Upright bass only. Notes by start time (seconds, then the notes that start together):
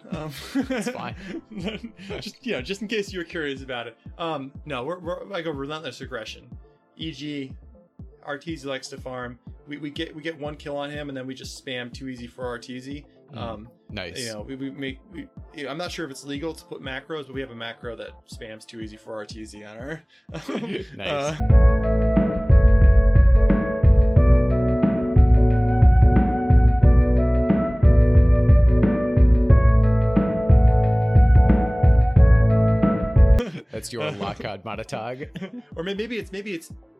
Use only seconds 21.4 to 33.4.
21.50 A1
22.35 muted upright bass stroke
22.50 F#1
23.83 F#1
24.17 B1
25.02 muted upright bass stroke
25.16 A1
26.50 A1
26.83 B1
27.69 muted upright bass stroke
27.83 A1
29.17 A1
29.50 A1
30.35 muted upright bass stroke
30.50 A1
31.83 A1
32.16 A1
33.02 muted upright bass stroke
33.16 F#1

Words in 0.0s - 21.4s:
Um, it's fine. just you know, just in case you were curious about it. Um, no, we're, we're like a relentless aggression. EG, Arteezy likes to farm. We, we get we get one kill on him, and then we just spam too easy for Arteezy. Um, Nice. you know, we, we make. We, you know, I'm not sure if it's legal to put macros, but we have a macro that spams too easy for Arteezy on our. nice.